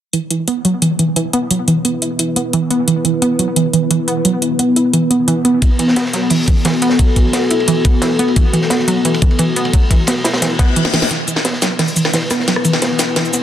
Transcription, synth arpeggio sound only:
0.13 E3
0.31 E3
0.48 B3
0.65 F#3
0.82 E3
0.99 E3
1.16 E3
1.33 B3
1.51 F#3
1.68 E3
1.85 B3
2.02 E4
2.19 E3
2.36 B3
2.54 E3
2.71 B3
2.88 E3
3.05 E3
3.22 B3
3.39 F#3
3.56 E3
3.73 E3
3.91 E3
4.08 B3
4.25 F#3
4.42 E3
4.59 B3
4.76 E4
4.93 E3
5.11 B3
5.28 E3
5.45 B3
5.62 E3
5.79 E3
5.96 B3
6.13 F#3
6.31 E3
6.48 E3
6.65 E3
6.82 B3
6.99 F#3
7.16 E3
7.34 B3
7.51 E4
7.68 E3
7.85 B3
8.02 E3
8.19 B3
8.36 E3
8.53 E3
8.71 B3
8.88 F#3
9.05 E3
9.22 E3
9.39 E3
9.56 B3
9.74 F#3
9.91 E3
10.08 B3
10.25 E4
10.42 E3
10.59 B3
10.76 E3
10.93 E3
11.11 E3
11.28 E3
11.45 B3
11.62 F#3
11.79 E3
11.96 E3
12.13 E3
12.31 B3
12.48 F#3
12.65 E3
12.82 B3
12.99 E4
13.16 E3
13.33 B3

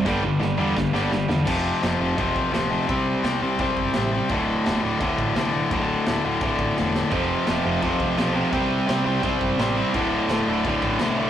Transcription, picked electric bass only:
0.06 G1
0.24 G1
0.41 G1
0.58 E2
0.77 G1
0.94 G1
1.11 G1
1.29 E2
1.47 F1
1.82 F1
2.00 F1
2.18 F1
2.36 C2
2.53 D1
2.89 C2
3.24 C2
3.42 C2
3.59 C2
3.77 G1
3.97 A1
4.30 D1
4.67 D1
4.84 D1
5.01 D1
5.18 A1
5.36 C2
5.71 D1
6.07 D1
6.25 D1
6.42 D1
6.59 A1
6.78 E1
7.12 F1
7.48 F1
7.65 F1
7.83 F1
8.00 C2
8.18 B1
8.52 C2
8.89 C2
9.06 C2
9.24 C2
9.41 G1
9.58 A1
9.94 D1
10.28 D1
10.47 D1
10.65 D1
10.83 A1
11.00 C2

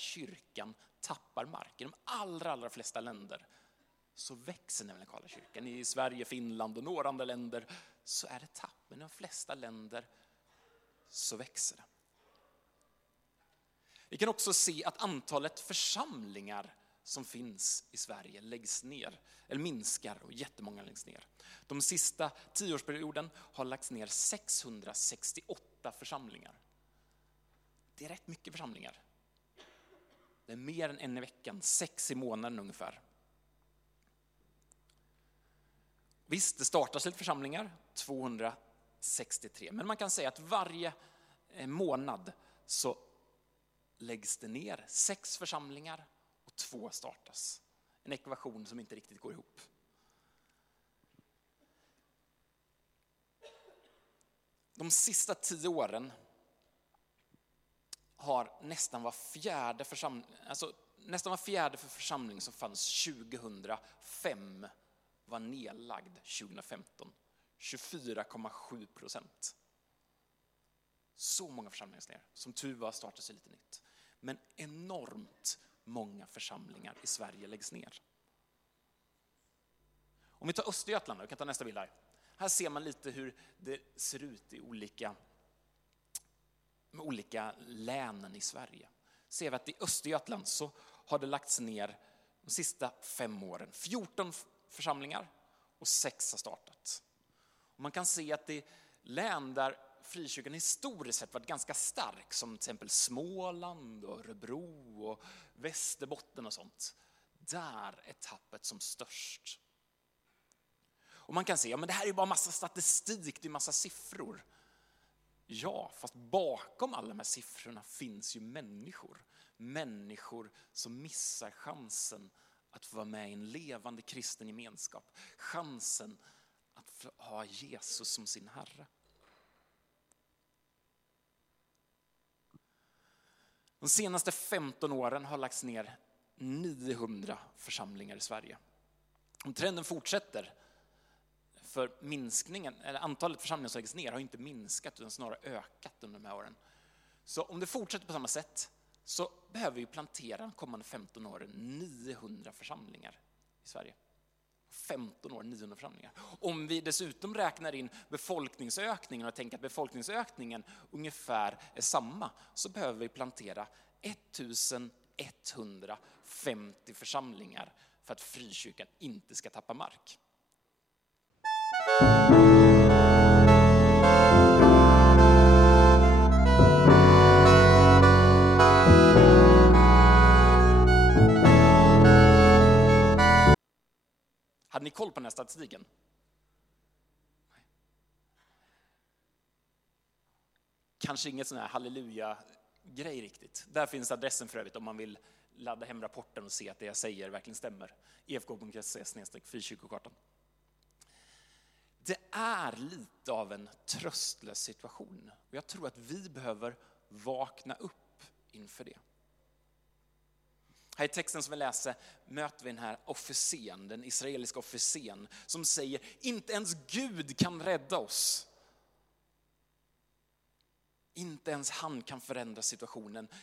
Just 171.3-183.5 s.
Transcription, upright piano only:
172.01 A1 A2 C#3 E3 A3 E4
172.28 E1 E2 C#3 E3 A3 E4
174.31 F2 C3 F3 A3 F4
174.57 C2 C3 F3 A3 F4
176.59 F#2 D3 F#3 B3 F#4
176.85 F#2 D3 F#3 B3
176.89 F#4
178.86 E2 E3 G#3 B3 F#4
179.13 B1 B2 E3 G#3 B3
179.17 F#4
181.15 A1 A2 E3 A3 C#4 A4
181.42 E1 E2 E3 A3 C#4 A4
183.46 D2 D3 F#3 A3 D4 A4

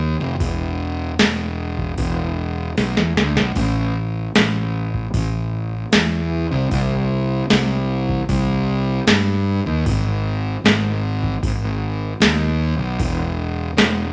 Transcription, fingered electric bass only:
Already playing: D#2
0.20 F1
0.40 E1
1.20 E1
1.98 E1
2.78 B1
2.97 E2
3.17 D2
3.36 B1
3.56 A1
4.36 A1
5.14 A1
5.92 E2
6.52 C2
6.71 C2
7.50 C2
8.29 C2
9.07 G2
9.66 D#2
9.86 G#1
10.64 G#1
11.43 G#1
12.20 D#2
12.78 B1
12.99 E1
13.77 E1

